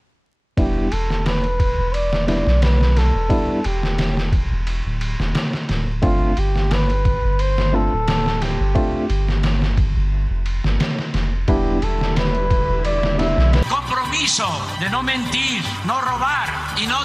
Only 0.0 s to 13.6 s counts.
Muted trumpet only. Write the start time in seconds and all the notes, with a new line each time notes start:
0.59 G4
0.92 A4
1.26 B4
1.94 D5
2.28 D5
2.63 B4
2.97 A4
3.66 G4
6.05 F4
6.39 G4
6.72 B4
7.40 C5
7.75 A4
8.42 G4
11.50 G4
11.84 A4
12.17 B4
12.85 D5
13.19 E5
13.53 B4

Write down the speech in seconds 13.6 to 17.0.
compromiso de no mentir, no robar y no